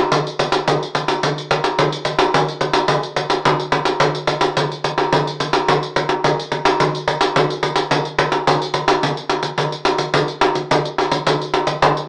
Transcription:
0.11 pandeiro medium
0.26 pandeiro soft
0.39 pandeiro medium
0.52 pandeiro medium
0.67 pandeiro medium
0.83 pandeiro soft
0.95 pandeiro medium
1.08 pandeiro medium
1.23 pandeiro medium
1.38 pandeiro soft
1.51 pandeiro medium
1.64 pandeiro medium
1.79 pandeiro medium
1.92 pandeiro soft
2.05 pandeiro medium
2.19 pandeiro medium
2.34 pandeiro medium
2.49 pandeiro soft
2.61 pandeiro medium
2.74 pandeiro medium
2.88 pandeiro medium
3.03 pandeiro soft
3.16 pandeiro medium
3.30 pandeiro medium
3.45 pandeiro medium
3.60 pandeiro soft
3.72 pandeiro medium
3.85 pandeiro medium
4.00 pandeiro medium
4.15 pandeiro soft
4.27 pandeiro medium
4.41 pandeiro medium
4.57 pandeiro medium
4.72 pandeiro soft
4.84 pandeiro medium
4.98 pandeiro medium
5.12 pandeiro medium
5.27 pandeiro soft
5.40 pandeiro medium
5.53 pandeiro medium
5.68 pandeiro medium
5.83 pandeiro soft
5.96 pandeiro medium
6.09 pandeiro medium
6.24 pandeiro medium
6.39 pandeiro soft
6.52 pandeiro medium
6.65 pandeiro medium
6.80 pandeiro medium
6.95 pandeiro soft
7.08 pandeiro medium
7.21 pandeiro medium
7.36 pandeiro medium
7.50 pandeiro soft
7.63 pandeiro medium
7.76 pandeiro medium
7.91 pandeiro medium
8.05 pandeiro soft
8.19 pandeiro medium
8.32 pandeiro medium
8.48 pandeiro medium
8.62 pandeiro soft
8.74 pandeiro medium
8.88 pandeiro medium
9.03 pandeiro medium
9.17 pandeiro soft
9.30 pandeiro medium
9.43 pandeiro medium
9.58 pandeiro medium
9.72 pandeiro soft
9.85 pandeiro medium
9.99 pandeiro medium
10.14 pandeiro medium
10.28 pandeiro soft
10.41 pandeiro medium
10.55 pandeiro soft
10.71 pandeiro medium
10.85 pandeiro soft
10.98 pandeiro medium
11.11 pandeiro medium
11.27 pandeiro medium
11.41 pandeiro soft
11.54 pandeiro medium
11.67 pandeiro medium
11.82 pandeiro medium
11.97 pandeiro soft

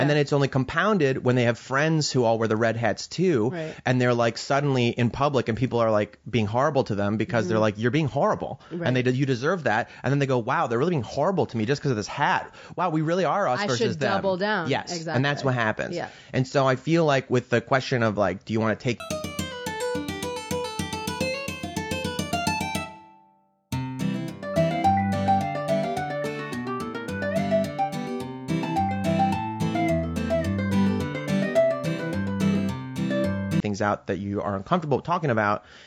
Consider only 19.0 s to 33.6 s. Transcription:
19.10 19.23 D#5 loud
19.24 19.38 D5 medium
19.39 19.52 C5 loud
19.52 19.66 B4 medium
19.66 19.80 A4 loud
19.80 19.94 B4 medium
19.95 20.08 D4 medium
20.08 20.22 G4 medium
20.22 20.36 B4 loud
20.36 20.50 A4 medium
20.51 20.64 B4 loud
20.64 20.78 A4 medium
20.79 20.92 G4 loud
20.93 21.06 A4 medium
21.07 21.20 B4 loud
21.20 21.35 C5 loud
21.35 21.48 C#5 loud
21.48 21.62 C5 medium
21.63 21.76 F4 medium
21.76 21.90 A4 medium
21.91 22.04 C5 loud
22.04 22.18 B4 medium
22.19 22.32 D5 loud
22.33 22.46 F5 loud
22.47 22.60 A5 loud
22.61 22.74 G5 loud
22.75 22.83 E5 loud
23.72 24.25 C3 medium
23.99 24.14 E3 medium
23.99 24.14 G3 medium
23.99 24.14 C4 medium
23.99 24.13 E4 loud
24.14 24.28 C4 medium
24.14 24.27 E4 medium
24.28 24.81 G2 medium
24.43 24.56 D5 medium
24.56 24.70 E3 medium
24.56 24.70 G3 medium
24.56 24.71 C4 medium
24.56 24.70 E4 medium
24.56 24.70 E5 medium
24.71 24.84 C4 medium
24.71 24.84 E4 medium
24.71 24.84 F5 loud
24.84 25.38 G2 loud
24.84 24.98 G5 loud
24.99 25.12 B4 medium
25.12 25.39 D3 medium
25.12 25.39 G3 medium
25.12 25.39 B3 medium
25.12 25.40 G4 medium
25.12 25.27 D5 medium
25.28 25.40 G5 loud
25.40 25.67 D3 medium
25.40 25.54 F5 medium
25.55 25.68 D5 loud
25.68 25.82 D3 medium
25.68 25.82 G3 loud
25.68 25.83 B3 medium
25.68 25.82 G4 loud
25.68 25.82 E5 medium
25.83 25.97 B3 soft
25.83 25.96 G4 medium
25.83 25.96 F5 loud
25.96 26.23 D3 medium
25.96 26.11 F#5 loud
26.10 26.23 D5 medium
26.24 26.51 D3 medium
26.24 26.51 A3 medium
26.24 26.52 D4 loud
26.24 26.52 F#4 loud
26.24 26.38 A4 medium
26.39 26.51 F#4 medium
26.52 26.79 B2 medium
26.52 26.66 F#4 medium
26.67 26.80 G4 loud
26.80 27.07 A2 medium
26.80 26.94 A4 medium
26.95 27.08 A#4 loud
27.08 27.62 G2 medium
27.08 27.22 B4 medium
27.22 27.36 D5 loud
27.36 27.63 D3 medium
27.36 27.63 G3 medium
27.36 27.63 B3 loud
27.36 27.63 G4 loud
27.36 27.50 F5 loud
27.51 27.64 E5 medium
27.64 27.91 D3 medium
27.64 27.79 D5 medium
27.79 27.87 G5 loud
27.92 28.06 D3 medium
27.92 28.07 G3 medium
27.92 28.07 B3 loud
27.92 28.06 G4 loud
28.07 28.21 B3 soft
28.07 28.20 G4 medium
28.20 28.74 C3 medium
28.48 28.62 E3 medium
28.48 28.62 G3 medium
28.48 28.63 C4 medium
28.48 28.61 E4 loud
28.63 28.76 C4 soft
28.63 28.76 E4 medium
28.63 28.75 A5 loud
28.76 29.30 G2 medium
28.76 28.90 G5 medium
28.91 29.04 C5 medium
29.04 29.31 E3 medium
29.04 29.31 G3 loud
29.04 29.31 C4 loud
29.04 29.32 E4 loud
29.04 29.19 E5 medium
29.19 29.32 G5 loud
29.32 29.86 A2 medium
29.32 29.72 A5 loud
29.60 29.74 E3 medium
29.60 29.74 A3 medium
29.60 29.75 C4 loud
29.60 29.73 E4 medium
29.74 29.88 C4 soft
29.74 29.88 E4 medium
29.74 29.89 F5 loud
29.88 30.42 E2 medium
29.88 30.03 E5 loud
30.03 30.16 A4 medium
30.16 30.30 E3 medium
30.16 30.30 A3 loud
30.16 30.31 C4 medium
30.16 30.29 E4 medium
30.16 30.30 C5 medium
30.30 30.44 C4 medium
30.30 30.43 E4 medium
30.30 30.44 E5 loud
30.44 30.98 G2 loud
30.44 30.58 D5 medium
30.58 30.71 C5 loud
30.71 30.86 D3 medium
30.71 30.86 G3 medium
30.71 30.86 B3 medium
30.71 30.85 G4 loud
30.71 30.86 B4 medium
30.86 31.00 B3 medium
30.86 30.99 G4 medium
30.86 30.99 A4 loud
31.00 31.27 D3 loud
31.00 31.14 B4 medium
31.15 31.27 C5 loud
31.28 31.42 D3 loud
31.28 31.42 G3 loud
31.28 31.42 B3 loud
31.28 31.41 G4 loud
31.28 31.42 D5 medium
31.42 31.56 B3 medium
31.42 31.55 G4 medium
31.42 31.55 D#5 loud
31.55 32.09 C3 medium
31.55 31.70 E5 loud
31.70 31.84 D5 loud
31.84 31.98 E3 medium
31.84 31.98 G3 medium
31.84 31.98 C4 medium
31.84 31.97 E4 loud
31.84 31.99 C5 medium
31.99 32.12 C4 medium
31.99 32.11 E4 medium
31.99 32.12 B4 loud
32.13 32.66 G2 medium
32.13 32.26 C5 loud
32.27 32.40 B4 medium
32.40 32.54 E3 medium
32.40 32.54 G3 loud
32.40 32.55 C4 loud
32.40 32.54 E4 loud
32.40 32.55 A4 medium
32.55 32.69 C4 soft
32.55 32.68 E4 medium
32.55 32.96 G4 loud
32.69 33.22 C3 medium
32.96 33.22 E3 medium
32.96 33.23 G3 medium
32.96 33.23 C4 medium
32.96 33.23 E4 medium
33.10 33.23 D5 loud
33.24 33.60 G2 medium
33.24 33.60 C5 medium
33.51 33.60 E3 medium
33.51 33.60 G3 loud
33.51 33.60 C4 medium
33.51 33.60 E4 medium

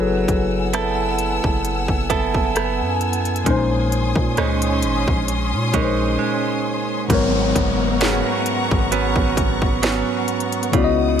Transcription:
0.00 0.26 F#1 loud
0.00 3.41 F#3 medium
0.00 3.46 F#3 medium
0.00 0.73 B3 medium
0.00 3.42 B3 medium
0.00 0.74 E4 medium
0.00 3.42 E4 medium
0.00 3.43 G#4 medium
0.00 3.43 A4 medium
0.00 3.44 B4 medium
0.00 3.48 C#5 medium
0.00 3.42 F#5 medium
0.00 3.48 F#5 medium
0.00 7.06 G#5 medium
0.00 3.42 E6 medium
0.28 1.40 F#1 loud
0.28 kick medium
0.28 closed hi-hat medium
0.73 2.09 B3 medium
0.73 2.09 E4 medium
0.73 2.10 A4 medium
0.73 cross-stick loud
0.73 closed hi-hat medium
1.19 closed hi-hat medium
1.44 1.87 F#1 loud
1.44 kick loud
1.65 closed hi-hat medium
1.88 2.82 F#1 loud
1.88 kick medium
2.10 2.54 B3 medium
2.10 3.56 E4 medium
2.10 3.57 A4 medium
2.10 kick medium
2.10 closed hi-hat medium
2.34 kick medium
2.55 3.56 B3 medium
2.55 cross-stick loud
2.55 closed hi-hat medium
2.81 3.43 F#2 loud
3.01 closed hi-hat soft
3.13 closed hi-hat medium
3.25 closed hi-hat soft
3.36 closed hi-hat soft
3.44 4.14 A#1 loud
3.44 5.69 A#2 medium
3.44 7.09 A#2 medium
3.44 5.69 G#3 medium
3.44 7.07 C#4 medium
3.44 5.70 C#4 medium
3.44 7.07 C6 medium
3.44 7.07 D#6 medium
3.44 kick loud
3.44 closed hi-hat medium
3.49 5.71 D#4 medium
3.49 5.72 C5 medium
3.92 closed hi-hat medium
4.16 4.36 A#2 loud
4.16 kick medium
4.37 4.85 C#2 loud
4.37 5.73 G#3 medium
4.37 5.74 C#4 medium
4.37 5.74 D#4 medium
4.37 cross-stick loud
4.37 closed hi-hat soft
4.62 closed hi-hat medium
4.82 5.06 G#1 medium
4.82 closed hi-hat medium
5.08 5.54 A#1 loud
5.08 kick loud
5.28 closed hi-hat medium
5.53 5.73 A#2 medium
5.73 6.17 A#1 loud
5.73 7.10 A#2 medium
5.73 6.18 G#3 medium
5.73 7.10 G#3 soft
5.73 8.01 C#4 medium
5.73 7.11 C#4 medium
5.73 8.01 D#4 medium
5.73 7.11 D#4 soft
5.73 5.82 A#4 soft
5.73 kick medium
5.73 closed hi-hat medium
5.83 7.15 C5 medium
6.19 8.00 G#3 medium
7.08 7.54 G#1 loud
7.08 10.69 G#2 medium
7.08 10.74 G#2 medium
7.08 10.69 F#3 medium
7.08 11.20 B3 medium
7.08 10.70 B3 medium
7.08 10.70 F#5 medium
7.08 10.70 A#5 medium
7.08 10.70 C#6 medium
7.08 kick loud
7.08 closed hi-hat medium
7.08 downlifter medium
7.13 10.71 A#4 medium
7.13 10.72 C#5 medium
7.56 8.23 F#1 loud
7.56 kick medium
7.56 closed hi-hat medium
8.01 8.91 F#3 medium
8.01 8.92 B3 medium
8.01 8.92 C#4 medium
8.01 11.06 G#4 medium
8.01 snare loud
8.01 closed hi-hat medium
8.29 11.20 C#5 medium
8.46 closed hi-hat medium
8.71 9.15 G#1 loud
8.71 kick loud
8.92 9.82 F#3 medium
8.92 9.83 B3 medium
8.92 9.83 C#4 medium
8.92 closed hi-hat medium
9.16 10.03 G#1 loud
9.16 kick medium
9.37 kick loud
9.37 closed hi-hat medium
9.62 kick loud
9.82 11.20 F#3 medium
9.82 11.20 B3 medium
9.82 11.20 C#4 medium
9.82 snare loud
9.82 closed hi-hat medium
10.28 closed hi-hat medium
10.40 closed hi-hat medium
10.52 closed hi-hat medium
10.63 closed hi-hat medium
10.71 11.20 C#2 loud
10.71 11.20 C#3 medium
10.71 11.20 B3 medium
10.71 11.20 E4 medium
10.71 11.20 F#5 medium
10.71 11.20 D#6 medium
10.71 kick loud
10.71 closed hi-hat medium
10.76 11.20 F#4 medium
10.76 10.83 D5 medium
10.84 11.20 D#5 medium

